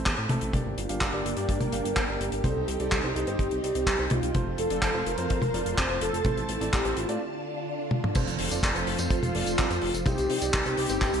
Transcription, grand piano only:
Already playing: A3 C4 E4 C5
0.30 A3 C4 E4 A4
0.54 A#3 D4 G4 D5
0.89 A#3 D4 G4 F5
1.13 A#3 D4 G4 D5
1.37 A#3 D4 G4 D5
1.73 A#3 D4 G4 F5
2.08 A#3 D4 G4 D5
2.44 G3 C4 D#4 C5
2.80 G3 C4 D#4 D5
3.04 G3 C4 D#4 C5
3.27 G3 C4 D#4 C5
3.63 G3 C4 D#4 D5
3.99 G3 C4 D#4 C5
4.35 A3 C4 F4 C5
4.70 A3 C4 F4 D5
4.94 A3 C4 F4 C5
5.18 A3 C4 F4 C5
5.54 A3 C4 F4 D5
5.89 A3 C4 F4 C5
6.25 A3 C4 E4 C5
6.61 A3 C4 E4 D5
6.85 A3 C4 E4 C5
7.08 A3 D4 F4 D5
8.16 A3 C4 F4 C5
8.51 A3 C4 F4 D5
8.75 A3 C4 F4 C5
8.99 A3 C4 F4 C5
9.35 A3 C4 F4 D5
9.70 A3 C4 F4 C5
10.06 G3 C4 D#4 C5
10.42 G3 C4 D#4 D5
10.66 G3 C4 D#4 C5
10.89 G3 C4 D#4 C5

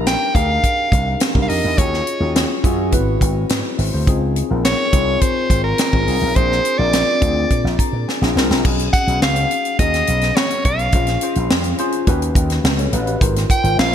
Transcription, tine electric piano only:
Already playing: D4 D#4 G4 A#4
0.34 D4 D#4 G4 G#4
0.42 A#4
1.34 D4 D#4 G4 A#4
1.48 D4 D#4 G4 A#4
1.78 C#4 F4 F#4 G#4
2.20 C#4 F4 F#4 G#4
2.64 C#4 F4 F#4 G#4
2.92 B3 E4 F#4 B4
2.98 C4
3.51 G#4 B4
3.78 C5 E5
3.93 G#4 C5
4.07 C4 D#4 F4 G#4
4.50 C4 D#4 F4 A#4
4.92 C4 D#4 F4 G#4
5.92 C4 D#4 F4 G#4
6.07 C4 D#4 F4 G#4
6.35 C4 D4 F4 G#4
6.79 C4 D4 F4 A#4
7.20 C4 D4 F4 G#4
7.79 A#5
8.08 G#5
8.21 C4 D4 F4 G#4
8.37 C4 D4 F4 A#4 F5
8.65 C#4 D#4 F#4 G#4
9.07 C#4 D#4 F#4 G#4
9.79 C#4 D#4 F#4 G#4
10.94 C#4 F4 G#4 C5
11.22 C#4 F4 G#4 C5
11.79 C#4 F4 G#4 C5
12.07 C#4 F#4 G4 B4
12.79 A4 C#5
12.93 B4 D#5
13.06 G4 B4
13.21 D#4 F4 A#4 C5
13.63 D#4 F4 A#4 C5

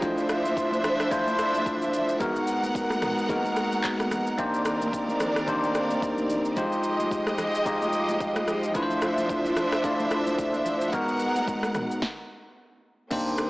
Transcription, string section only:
Already playing: F3
0.02 D4 C5 E5
2.21 G#3 B3 A#4 F#5
4.38 D#3 C4 A#4 D5
6.57 F3 G#3 G4 D#5
8.75 D4 C5 E5
10.93 G#3 B3 A#4 F#5
13.11 D#3 A#3 C4

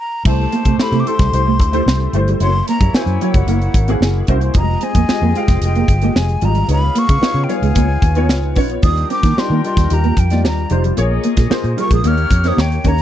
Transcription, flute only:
0.00 A#5
0.26 A5
0.81 B5
1.00 D6
1.08 C6
2.42 C6
2.69 A#5
2.95 G#5
3.23 F#5
4.58 A#5
4.84 G#5
5.37 G5
5.64 G5
6.18 G#5
6.45 A#5
6.72 B5
6.99 C#6
7.44 G5
7.51 G#5
8.84 D#6
9.11 D6
9.39 C6
9.66 C6
9.94 A#5
10.19 G5
10.47 A#5
11.81 C#6
11.94 D#6
12.07 F6
12.48 D#6
12.60 G5
12.88 A#5

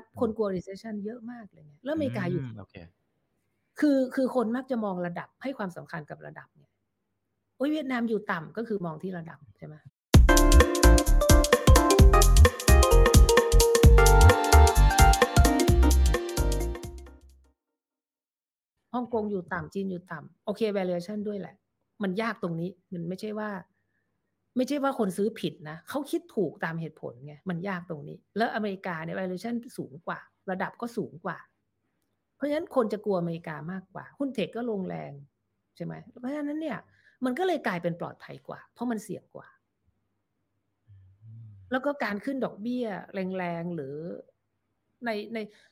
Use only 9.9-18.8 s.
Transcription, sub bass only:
10.14 D1
10.52 D2
10.83 A1
11.06 D1
11.30 D1
11.67 D1
11.99 F1
12.36 F2
12.68 C2
12.91 F1
13.14 F1
13.52 F1
13.83 G1
14.21 G2
14.53 D2
14.76 G1
14.99 G1
15.37 G1
15.68 C2
16.06 G1
16.37 G1
16.60 A#1
16.83 C2
17.21 C2

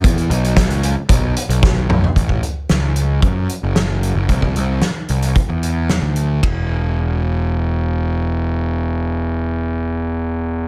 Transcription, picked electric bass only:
0.04 E2
0.30 B1
0.70 C#2
1.10 B1
1.49 B1
1.89 B1
2.16 A1
2.71 C#2
3.22 F#2
3.63 F#1
4.15 F#1
4.29 C2
4.56 C2
5.10 C2
5.49 E2
6.02 D2
6.43 E1

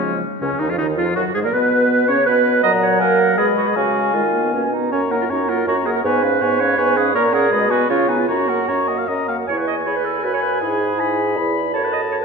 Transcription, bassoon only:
Already playing: C#3
0.41 C#2
0.60 D#2
0.69 F2
0.79 D#2
0.98 F2
1.16 F#2
1.35 G#2
1.45 A#2
1.54 B2
2.10 C#3
2.28 B2
2.64 A#2
3.01 A#3
3.38 B2
3.76 C#3
4.14 D#3
4.53 B2
4.92 F#2
5.30 F#2
5.67 F#2
6.04 G#2
6.42 G#2
6.78 G#2
7.15 A#2
7.52 B2
7.90 C#3
8.29 F#2
8.69 F#2
9.09 F#2
9.49 E2
10.24 F#2
10.62 G#2
11.37 E2
11.75 F#2

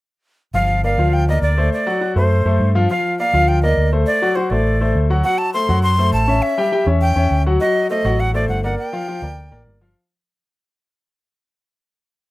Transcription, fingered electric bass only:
0.54 G1
0.98 D2
1.42 D2
2.16 F#2
2.45 F#2
2.60 G2
3.33 D2
3.77 D2
4.51 A1
4.95 D2
5.69 F#2
6.13 A1
6.86 E2
7.16 E2
7.31 D2
8.05 A1
8.49 G1
9.22 D2
9.52 A1
9.67 G1

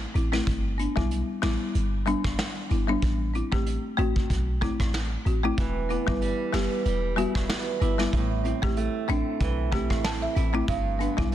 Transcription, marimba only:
0.14 C4 E4
0.32 A3 C4 E4
0.78 B3 D4
0.96 G3 B3 E4
1.42 G3 B3 E4
2.06 G3 B3 D4
2.70 B3 E4
2.88 G3 B3 D4
3.34 C4 E4
3.52 A3 C4 G4
3.97 A3 C4 F#4
4.61 A3 C4 E4
5.25 C4 F#4
5.43 A3 C4 E4
5.89 B3 E4
6.07 G3 B3 E4
6.53 G3 B3 G4
7.16 G3 B3 F#4
7.80 B3 E4
7.98 G3 B3 E4
8.44 C4 E4
8.62 A3 C4 G4
9.08 A3 C4 D4
9.72 A3 C4 G4
10.04 A5
10.22 E5
10.36 C4 E4
10.53 A3 C4 E4
10.99 B3 D4
11.17 G3 B3 E4

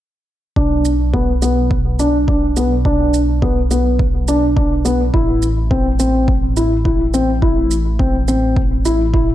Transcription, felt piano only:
0.56 D4
1.14 B3
1.42 B3
1.99 D4
2.28 D4
2.57 B3
2.85 D4
3.42 B3
3.71 B3
4.28 D4
4.56 D4
4.85 B3
5.14 E4
5.71 C4
5.99 C4
6.57 E4
6.85 E4
7.14 C4
7.42 E4
7.99 C4
8.28 C4
8.85 E4
9.14 E4

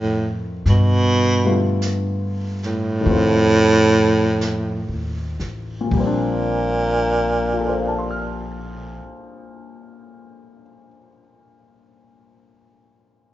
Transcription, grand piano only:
Already playing: D#3 F3 A3 C4 F4
1.44 D3 G3 A3 B3 F4
3.01 D#3 F3
3.07 A3 C4
3.13 F4
5.81 A#2
5.87 F3
5.93 G3
6.00 C4
6.06 D4
7.53 F4
7.61 A4
7.68 C5
7.78 F5
7.88 A5
7.99 C6
8.11 F6

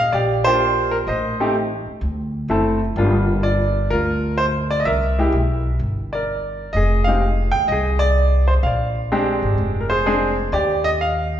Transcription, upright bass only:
0.13 A#1
1.07 A1
1.86 muted upright bass stroke
2.01 D2
2.48 F#1
2.96 G1
3.91 D2
4.85 C2
5.32 B1
5.79 G1
6.74 F1
7.53 D#2
7.69 C2
8.63 A#1
9.42 G#1
9.58 F1
10.52 D#2

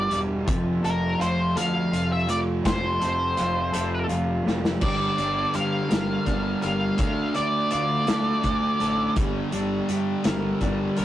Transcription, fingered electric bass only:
0.11 E1
0.48 F1
0.83 F1
1.19 F1
1.56 D2
1.93 F1
2.66 F1
3.02 F1
3.39 F1
3.75 F1
4.10 F1
4.46 F1
4.82 G1
5.18 G1
5.55 G2
5.91 G1
6.28 G1
6.64 G1
6.99 D2
7.38 D2
7.73 D2
8.09 D2
8.44 D2
8.81 A1
9.16 G1
9.54 G1
9.89 G2
10.26 G1
10.62 G1
10.99 C2

